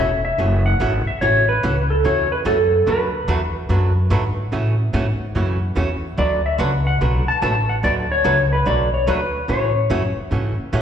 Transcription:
Already playing: upright bass E1, electric slide guitar E5
0.25 electric slide guitar E5
0.38 upright bass F#1, hollow-body jazz guitar C#3 E3 A3 C#4 F#4
0.66 electric slide guitar F#5
0.80 upright bass G#1, hollow-body jazz guitar C#3 E3 A3 C#4 F#4
1.07 electric slide guitar E5, muted upright bass stroke
1.21 upright bass A1, hollow-body jazz guitar C#3 E3 A3 C#4 F#4, electric slide guitar C#5
1.49 electric slide guitar B4
1.63 upright bass C#2, hollow-body jazz guitar C#3 E3 A3 C#4 F#4
1.90 electric slide guitar A4
2.04 upright bass E2, hollow-body jazz guitar C#3 E3 A3 C#4 F#4, electric slide guitar C#5
2.32 electric slide guitar B4
2.45 upright bass F#2, hollow-body jazz guitar C#3 E3 A3 C#4 F#4, electric slide guitar A4
2.87 upright bass D2, hollow-body jazz guitar D3 F#3 A3 D4 F#4 B4, electric slide guitar B4
3.28 upright bass E2, hollow-body jazz guitar D3 F#3 A3 D4 F#4 B4
3.69 upright bass F#2, hollow-body jazz guitar D3 F#3 A3 D4 F#4 B4
4.10 upright bass G#2, hollow-body jazz guitar D3 F#3 A3 D4 F#4 B4
4.52 upright bass A2, hollow-body jazz guitar C#3 E3 A3 C#4 F#4
4.93 upright bass G#2, hollow-body jazz guitar C#3 E3 A3 C#4 F#4
5.35 upright bass F#2, hollow-body jazz guitar C#3 E3 A3 C#4 F#4
5.76 upright bass E2, hollow-body jazz guitar C#3 E3 A3 C#4 F#4
6.17 upright bass D2, hollow-body jazz guitar D3 F#3 A3 D4 F#4 B4, electric slide guitar D5
6.46 electric slide guitar E5
6.58 upright bass C#2, hollow-body jazz guitar D3 F#3 A3 D4 F#4 B4, electric slide guitar F#5
6.87 electric slide guitar F#5
7.01 upright bass B1, hollow-body jazz guitar D3 F#3 A3 D4 F#4 B4
7.28 electric slide guitar A5, muted upright bass stroke
7.42 upright bass A1, hollow-body jazz guitar D3 F#3 A3 D4 F#4 B4, electric slide guitar A5
7.69 electric slide guitar F#5
7.83 upright bass D2, hollow-body jazz guitar D3 F#3 A3 D4 F#4 B4, electric slide guitar D5
8.12 electric slide guitar C#5
8.24 upright bass C#2, hollow-body jazz guitar D3 F#3 A3 D4 F#4 B4
8.53 electric slide guitar B4
8.66 upright bass B1, hollow-body jazz guitar D3 F#3 A3 D4 F#4 B4, electric slide guitar D5
8.94 electric slide guitar C#5
9.07 upright bass D2, hollow-body jazz guitar D3 F#3 A3 D4 F#4 B4, electric slide guitar B4
9.48 upright bass A2, hollow-body jazz guitar C#3 E3 A3 C#4 F#4, electric slide guitar C#5
9.90 upright bass F#2, hollow-body jazz guitar C#3 E3 A3 C#4 F#4
10.17 muted upright bass stroke
10.31 upright bass G#2, hollow-body jazz guitar C#3 E3 A3 C#4 F#4
10.58 muted upright bass stroke
10.73 upright bass A2, hollow-body jazz guitar C#3 E3 A3 C#4 F#4

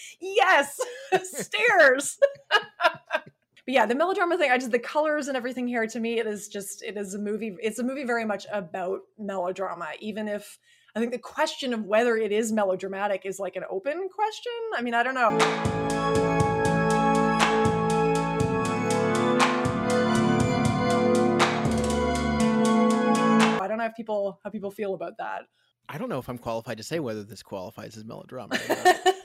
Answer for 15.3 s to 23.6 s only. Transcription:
Already playing: ambient pad E3 A3 C#4 A4 G#5, synth texture A4 G#5 C#6
15.40 clap, closed hi-hat
15.65 808-style bass A1, kick, closed hi-hat
15.90 closed hi-hat
16.15 808-style bass A1, closed hi-hat
16.40 808-style bass A1, kick, closed hi-hat
16.65 808-style bass A1, closed hi-hat
16.90 closed hi-hat
17.15 closed hi-hat
17.40 clap, closed hi-hat
17.65 808-style bass A1, kick, closed hi-hat
17.90 closed hi-hat
18.15 closed hi-hat
18.40 808-style bass D1, ambient pad D3 B3 F4 B4, synth texture B4 F5 D6, kick, closed hi-hat
18.65 closed hi-hat
18.90 closed hi-hat
19.15 closed hi-hat
19.40 clap, closed hi-hat
19.65 808-style bass D1, kick, closed hi-hat
19.90 closed hi-hat
20.15 808-style bass D1, closed hi-hat
20.40 808-style bass D1, synth texture C#6, kick, closed hi-hat
20.65 808-style bass D1, kick, closed hi-hat
20.90 closed hi-hat
21.15 closed hi-hat
21.40 clap, closed hi-hat
21.65 808-style bass D2, kick, closed hi-hat
21.71 closed hi-hat
21.78 closed hi-hat
21.84 closed hi-hat
21.90 closed hi-hat
22.15 closed hi-hat
22.40 ambient pad E3 A3 C#4 G#5, clean electric guitar A3, synth texture A4 G#5, closed hi-hat
22.65 closed hi-hat
22.90 closed hi-hat
23.15 clean electric guitar A3, closed hi-hat
23.40 clap, closed hi-hat

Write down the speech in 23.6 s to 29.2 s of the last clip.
I don't know if people how people feel about that. I don't know if I'm qualified to say whether this qualifies as melodrama.